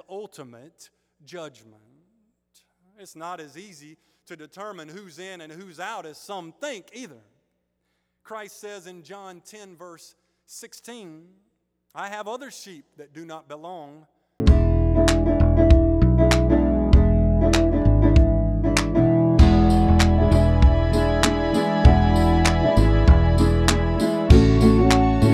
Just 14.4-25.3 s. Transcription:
14.46 15.36 E1 loud
14.46 14.96 E3 medium
14.46 14.96 G#3 medium
14.46 14.95 D4 medium
14.46 14.94 E4 medium
14.46 kick loud
14.95 15.28 E3 soft
14.95 15.27 G#3 soft
14.95 15.26 D4 medium
14.95 15.24 E4 medium
15.08 clap medium
15.26 15.58 E3 soft
15.26 15.57 G#3 soft
15.26 15.57 D4 medium
15.26 15.55 E4 medium
15.40 15.97 E1 medium
15.57 16.21 E3 medium
15.57 16.20 G#3 medium
15.57 16.19 D4 medium
15.57 16.17 E4 medium
15.70 kick loud
16.02 16.90 B1 medium
16.18 16.49 E3 soft
16.18 16.49 G#3 medium
16.18 16.49 D4 medium
16.18 16.48 E4 medium
16.32 clap loud
16.32 clap medium
16.49 16.94 E2 medium
16.49 16.94 B2 medium
16.49 16.91 E3 medium
16.49 16.92 G#3 medium
16.49 16.93 D4 medium
16.49 16.93 E4 medium
16.92 17.81 E1 medium
16.92 17.42 E3 medium
16.92 17.42 G#3 medium
16.92 17.41 D4 medium
16.92 17.40 E4 medium
16.92 kick loud
17.41 17.74 E3 soft
17.41 17.72 G#3 medium
17.41 17.71 D4 soft
17.41 17.70 E4 medium
17.54 clap medium
17.72 18.04 E3 soft
17.72 18.03 G#3 soft
17.72 18.02 D4 soft
17.72 18.01 E4 medium
17.85 19.04 G#1 medium
18.02 18.66 E3 soft
18.02 18.65 G#3 medium
18.02 18.64 D4 medium
18.02 18.63 E4 medium
18.16 kick loud
18.64 18.95 E3 medium
18.64 18.94 G#3 medium
18.64 18.94 D4 medium
18.64 18.94 E4 medium
18.77 clap loud
18.77 clap medium
18.95 19.37 E2 medium
18.95 19.37 B2 medium
18.95 19.38 E3 medium
18.95 19.38 G#3 medium
18.95 19.39 D4 medium
18.95 19.38 E4 medium
19.38 19.84 E1 medium
19.38 20.18 E2 medium
19.38 20.19 B2 medium
19.38 20.19 E3 medium
19.38 20.18 G#3 medium
19.38 20.18 D4 medium
19.38 24.26 E4 medium
19.38 20.16 E4 medium
19.38 24.26 D5 medium
19.38 24.26 G#5 medium
19.38 24.26 B5 medium
19.38 kick loud
19.38 crash medium
19.70 tambourine medium
19.88 20.28 E1 medium
20.00 clap medium
20.17 20.29 E3 soft
20.17 20.30 G#3 medium
20.17 20.31 D4 soft
20.17 20.31 E4 soft
20.30 21.50 E1 medium
20.30 20.90 E3 medium
20.30 20.91 G#3 medium
20.30 20.93 D4 medium
20.30 20.93 E4 medium
20.30 tambourine medium
20.62 kick loud
20.91 21.21 E3 medium
20.91 21.22 G#3 medium
20.91 21.23 D4 medium
20.91 21.24 E4 medium
20.91 tambourine medium
21.22 21.51 E3 medium
21.22 21.53 G#3 medium
21.22 21.53 D4 medium
21.22 21.55 E4 medium
21.22 clap medium
21.22 clap loud
21.53 21.83 E3 medium
21.53 21.84 G#3 medium
21.53 21.84 D4 medium
21.53 21.85 E4 medium
21.53 tambourine medium
21.84 22.60 E1 loud
21.84 22.64 E2 medium
21.84 22.64 B2 medium
21.84 22.64 E3 medium
21.84 22.64 G#3 medium
21.84 22.64 D4 medium
21.84 22.62 E4 medium
21.84 kick loud
22.16 tambourine medium
22.45 clap medium
22.63 22.74 E3 soft
22.63 22.75 G#3 soft
22.63 22.76 D4 soft
22.63 22.76 E4 medium
22.75 23.05 G#1 medium
22.75 23.35 E3 medium
22.75 23.37 G#3 medium
22.75 23.39 D4 medium
22.75 23.39 E4 medium
22.75 tambourine medium
23.08 23.95 E1 loud
23.08 kick loud
23.37 23.66 E3 medium
23.37 23.67 G#3 medium
23.37 23.68 D4 medium
23.37 23.69 E4 medium
23.37 tambourine medium
23.67 23.97 E3 medium
23.67 23.98 G#3 medium
23.67 23.99 D4 medium
23.67 24.00 E4 medium
23.67 clap loud
23.67 clap medium
23.98 24.29 E3 medium
23.98 24.30 G#3 medium
23.98 24.30 D4 medium
23.98 24.31 E4 medium
23.98 tambourine medium
24.29 25.18 A1 loud
24.29 24.60 A2 medium
24.29 24.59 D3 medium
24.29 24.60 A3 medium
24.29 24.61 C#4 medium
24.29 25.33 F#4 medium
24.29 24.61 F#4 medium
24.29 25.33 C#5 medium
24.29 25.33 A5 medium
24.29 25.33 C#6 medium
24.29 kick loud
24.29 crash loud
24.60 24.79 D3 medium
24.60 24.79 A3 medium
24.60 24.79 C#4 medium
24.60 24.77 F#4 medium
24.60 tambourine medium
24.78 25.21 A3 medium
24.78 25.22 C#4 medium
24.78 25.21 F#4 medium
24.91 clap loud
24.91 clap medium
25.21 25.33 A2 medium
25.21 25.33 D3 medium
25.21 25.33 A3 medium
25.21 25.33 C#4 medium
25.21 25.33 F#4 medium
25.21 tambourine medium

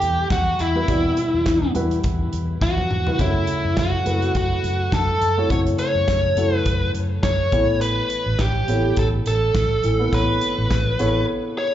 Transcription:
0.00 0.26 E2 medium
0.00 0.89 B2 medium
0.00 0.75 G3 medium
0.00 0.75 E4 medium
0.00 0.76 F#4 medium
0.00 0.27 G4 medium
0.00 0.40 A4 medium
0.00 0.76 B4 medium
0.00 closed hi-hat medium
0.30 0.54 E2 medium
0.30 0.61 F#4 medium
0.30 kick loud
0.30 snare medium
0.30 closed hi-hat medium
0.59 0.83 E2 medium
0.59 1.71 E4 medium
0.59 closed hi-hat medium
0.75 0.86 G3 medium
0.75 0.86 E4 medium
0.75 0.86 F#4 medium
0.75 0.86 B4 medium
0.88 1.12 E2 medium
0.88 1.71 B2 soft
0.88 1.61 G3 medium
0.88 1.61 E4 medium
0.88 1.61 F#4 medium
0.88 1.61 D5 medium
0.88 kick medium
0.88 closed hi-hat medium
1.17 closed hi-hat medium
1.34 1.44 E2 medium
1.46 1.70 E2 medium
1.46 kick medium
1.46 snare medium
1.46 closed hi-hat medium
1.75 1.99 E2 medium
1.75 2.71 G3 medium
1.75 2.71 E4 medium
1.75 2.71 F#4 medium
1.75 2.71 B4 medium
1.75 closed hi-hat medium
1.91 closed hi-hat soft
2.04 2.28 E2 medium
2.04 kick medium
2.04 closed hi-hat medium
2.33 2.57 E2 medium
2.33 closed hi-hat medium
2.61 2.85 E2 medium
2.61 3.21 F#4 medium
2.61 kick medium
2.61 snare soft
2.78 high tom soft
2.91 3.14 E2 medium
2.91 mid tom medium
3.07 3.17 G3 medium
3.07 3.17 E4 medium
3.07 3.17 F#4 medium
3.07 3.17 B4 medium
3.07 floor tom medium
3.19 3.43 F#2 medium
3.19 4.02 C#3 medium
3.19 3.92 A3 medium
3.19 3.92 E4 medium
3.19 3.79 E4 medium
3.19 3.92 F#4 medium
3.19 3.93 C#5 medium
3.19 kick medium
3.19 closed hi-hat medium
3.47 closed hi-hat medium
3.65 3.75 F#2 medium
3.77 4.01 F#2 medium
3.77 4.35 F#4 medium
3.77 kick medium
3.77 snare loud
3.77 closed hi-hat medium
4.05 4.30 F#2 medium
4.05 5.02 A3 medium
4.05 5.02 E4 soft
4.05 5.02 F#4 medium
4.05 5.02 B4 medium
4.05 closed hi-hat medium
4.22 closed hi-hat soft
4.35 4.59 F#2 medium
4.35 4.95 F#4 medium
4.35 kick medium
4.35 closed hi-hat medium
4.64 4.88 F#2 medium
4.64 closed hi-hat medium
4.92 5.16 F#2 medium
4.92 5.51 A4 medium
4.92 kick medium
4.92 snare loud
4.92 closed hi-hat medium
5.21 5.45 F#2 medium
5.21 closed hi-hat medium
5.37 5.48 A3 medium
5.37 5.48 E4 medium
5.37 5.48 F#4 soft
5.37 5.49 C#5 medium
5.50 5.74 F#2 medium
5.50 6.33 C#3 medium
5.50 6.23 A3 medium
5.50 6.24 E4 medium
5.50 6.24 F#4 medium
5.50 5.59 C#5 medium
5.50 6.24 C#5 medium
5.50 kick medium
5.50 closed hi-hat medium
5.67 closed hi-hat soft
5.78 6.56 C#5 medium
5.78 closed hi-hat medium
5.95 6.06 F#2 medium
6.08 6.32 F#2 medium
6.08 kick medium
6.08 snare medium
6.08 closed hi-hat medium
6.36 6.60 F#2 medium
6.36 7.33 A3 medium
6.36 7.33 E4 medium
6.36 7.33 F#4 medium
6.36 7.33 A4 medium
6.36 closed hi-hat medium
6.56 6.91 B4 medium
6.65 6.90 F#2 medium
6.65 kick medium
6.65 closed hi-hat medium
6.94 7.18 F#2 medium
6.94 closed hi-hat medium
7.23 7.47 F#2 medium
7.23 7.81 C#5 medium
7.23 kick medium
7.23 snare loud
7.23 closed hi-hat medium
7.52 8.00 A1 medium
7.52 8.35 A2 medium
7.52 8.35 E3 medium
7.52 8.48 B3 medium
7.52 8.49 E4 medium
7.52 8.49 A4 medium
7.52 8.49 C#5 medium
7.52 kick medium
7.52 closed hi-hat medium
7.81 8.41 B4 medium
7.81 closed hi-hat medium
8.10 closed hi-hat medium
8.26 8.37 A1 medium
8.39 8.63 A1 medium
8.39 8.99 G4 medium
8.39 kick medium
8.39 snare medium
8.39 closed hi-hat medium
8.68 8.92 A1 medium
8.68 9.64 B3 medium
8.68 9.64 E4 soft
8.68 9.64 A4 medium
8.68 9.65 C#5 medium
8.68 closed hi-hat medium
8.97 9.21 A1 medium
8.97 9.07 A4 medium
8.97 kick medium
8.97 closed hi-hat medium
9.26 9.50 A1 medium
9.26 10.16 A4 medium
9.26 closed hi-hat medium
9.55 9.78 A1 medium
9.55 kick loud
9.55 snare loud
9.55 closed hi-hat medium
9.83 10.08 A1 medium
9.83 10.66 A2 medium
9.83 10.66 E3 medium
9.83 closed hi-hat medium
9.99 10.10 B3 medium
9.99 10.10 E4 medium
9.99 10.10 A4 medium
9.99 10.11 B4 medium
10.12 10.36 A1 medium
10.12 10.85 B3 medium
10.12 10.86 E4 medium
10.12 10.86 A4 medium
10.12 11.25 B4 medium
10.12 10.86 C#5 medium
10.12 kick medium
10.12 closed hi-hat medium
10.41 closed hi-hat medium
10.58 10.68 A1 medium
10.70 10.94 A1 medium
10.70 kick medium
10.70 snare medium
10.70 closed hi-hat medium
10.99 11.24 A1 medium
10.99 11.74 B3 medium
10.99 11.74 E4 medium
10.99 11.74 A4 medium
10.99 11.74 C#5 medium
10.99 closed hi-hat medium
11.58 11.74 C#5 medium

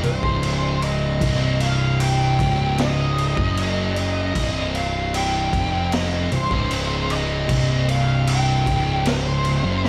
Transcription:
0.03 0.22 C1 medium
0.03 0.24 C2 medium
0.03 0.83 C5 medium
0.03 crash medium
0.23 1.17 C#1 loud
0.23 1.21 C#2 loud
0.23 kick loud
0.43 crash medium
0.82 1.64 D#5 medium
0.82 crash medium
1.21 2.35 C1 medium
1.21 2.39 C2 loud
1.21 kick loud
1.21 crash medium
1.60 1.97 F5 medium
1.60 crash medium
2.00 2.81 G5 medium
2.00 crash medium
2.39 3.33 C#1 medium
2.39 3.37 C#2 loud
2.39 kick loud
2.39 crash medium
2.78 3.93 D#5 medium
2.78 snare loud
2.78 crash medium
3.18 crash medium
3.37 4.32 F#1 medium
3.37 4.35 F#2 loud
3.37 kick loud
3.57 crash medium
3.96 4.78 D#5 medium
3.96 crash medium
4.35 5.49 C1 medium
4.35 5.52 C2 loud
4.35 kick loud
4.35 crash medium
4.75 5.12 F5 medium
4.75 crash medium
5.14 5.95 G5 medium
5.14 crash medium
5.53 6.27 F1 medium
5.53 6.31 F2 loud
5.53 kick medium
5.53 crash medium
5.92 6.32 D#5 medium
5.92 snare loud
5.92 crash medium
6.32 6.50 C1 medium
6.32 6.52 C2 medium
6.32 7.11 C5 medium
6.32 crash medium
6.51 7.45 C#1 medium
6.51 7.48 C#2 loud
6.51 kick loud
6.71 crash medium
7.10 7.85 D#5 loud
7.10 crash medium
7.49 8.63 C1 medium
7.49 8.66 C2 loud
7.49 kick loud
7.49 crash medium
7.89 8.29 F5 medium
7.89 crash medium
8.27 9.09 G5 loud
8.27 crash medium
8.66 9.60 C#1 medium
8.66 9.63 C#2 loud
8.66 kick loud
8.66 crash medium
9.06 9.88 C5 medium
9.06 snare loud
9.06 crash medium
9.45 crash medium
9.64 9.88 F#1 medium
9.64 9.88 F#2 loud
9.85 snare medium

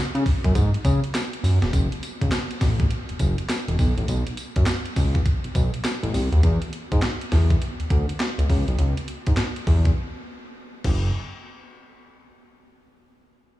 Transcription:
0.15 0.24 C#3 loud
0.15 closed hi-hat soft
0.26 kick loud
0.26 open hi-hat medium
0.44 0.54 F#2 medium
0.44 kick loud
0.44 closed hi-hat medium
0.55 0.71 G#2 loud
0.55 kick loud
0.55 closed hi-hat medium
0.55 tambourine medium
0.74 closed hi-hat soft
0.85 1.00 C#3 loud
0.85 kick loud
0.85 closed hi-hat medium
0.85 tambourine medium
1.04 closed hi-hat medium
1.15 snare loud
1.15 clap medium
1.15 closed hi-hat medium
1.15 tambourine loud
1.33 closed hi-hat medium
1.43 1.59 F#2 medium
1.43 open hi-hat medium
1.43 tambourine medium
1.62 1.71 E1 loud
1.62 snare medium
1.62 closed hi-hat soft
1.73 1.89 F#1 loud
1.73 kick loud
1.73 closed hi-hat medium
1.73 tambourine medium
1.92 closed hi-hat medium
2.03 closed hi-hat medium
2.03 tambourine medium
2.21 2.30 C#2 medium
2.21 kick loud
2.21 closed hi-hat medium
2.32 snare loud
2.32 clap loud
2.32 closed hi-hat medium
2.32 tambourine medium
2.51 closed hi-hat soft
2.61 2.86 A1 loud
2.61 kick loud
2.61 snare medium
2.61 open hi-hat medium
2.61 tambourine medium
2.80 kick loud
2.80 closed hi-hat soft
2.91 closed hi-hat medium
3.09 3.14 F#1 soft
3.09 closed hi-hat soft
3.19 3.36 F#1 medium
3.19 kick medium
3.19 closed hi-hat medium
3.19 tambourine medium
3.38 closed hi-hat medium
3.49 snare loud
3.49 clap medium
3.49 closed hi-hat medium
3.49 tambourine loud
3.68 3.77 E1 medium
3.68 closed hi-hat medium
3.79 3.95 B1 medium
3.79 kick medium
3.79 open hi-hat medium
3.79 tambourine medium
3.97 4.07 A1 medium
3.97 closed hi-hat soft
4.08 4.24 B1 loud
4.08 closed hi-hat medium
4.08 tambourine medium
4.27 closed hi-hat medium
4.37 closed hi-hat medium
4.37 tambourine medium
4.56 4.65 F#2 medium
4.56 kick loud
4.56 closed hi-hat medium
4.66 snare loud
4.66 clap medium
4.66 closed hi-hat medium
4.66 tambourine loud
4.86 closed hi-hat soft
4.96 5.21 C#2 loud
4.96 kick loud
4.96 open hi-hat medium
4.96 tambourine medium
5.15 kick loud
5.15 closed hi-hat medium
5.26 kick loud
5.26 closed hi-hat medium
5.44 5.49 B1 medium
5.44 closed hi-hat soft
5.55 5.71 B1 loud
5.55 kick medium
5.55 closed hi-hat medium
5.55 tambourine medium
5.74 closed hi-hat medium
5.85 snare loud
5.85 clap medium
5.85 closed hi-hat medium
5.85 tambourine loud
6.03 6.12 A1 loud
6.03 closed hi-hat medium
6.14 6.29 C2 medium
6.14 open hi-hat medium
6.14 tambourine medium
6.32 6.41 D#2 medium
6.32 closed hi-hat medium
6.43 6.59 E2 loud
6.43 kick loud
6.43 closed hi-hat medium
6.62 closed hi-hat medium
6.73 closed hi-hat medium
6.92 7.01 G#2 medium
6.92 kick loud
6.92 closed hi-hat medium
7.02 snare loud
7.02 clap medium
7.02 closed hi-hat medium
7.21 closed hi-hat medium
7.32 7.57 E2 loud
7.32 kick loud
7.32 snare medium
7.32 open hi-hat medium
7.50 kick loud
7.50 closed hi-hat medium
7.62 closed hi-hat medium
7.79 7.84 D2 medium
7.79 closed hi-hat soft
7.90 8.06 D2 medium
7.90 kick medium
7.90 closed hi-hat medium
8.09 closed hi-hat medium
8.20 snare loud
8.20 clap medium
8.20 closed hi-hat medium
8.38 8.48 C#2 medium
8.38 closed hi-hat medium
8.50 8.65 C#2 medium
8.50 kick medium
8.50 open hi-hat medium
8.68 8.77 B1 medium
8.68 closed hi-hat soft
8.78 8.94 C#2 loud
8.78 closed hi-hat medium
8.97 closed hi-hat medium
9.08 closed hi-hat medium
9.27 9.36 G#2 medium
9.27 kick loud
9.27 closed hi-hat medium
9.37 snare loud
9.37 clap medium
9.37 closed hi-hat medium
9.56 closed hi-hat soft
9.67 9.92 E2 loud
9.67 kick medium
9.67 open hi-hat medium
9.85 kick loud
9.85 closed hi-hat soft
10.84 11.12 F#1 loud
10.84 kick loud
10.84 crash medium

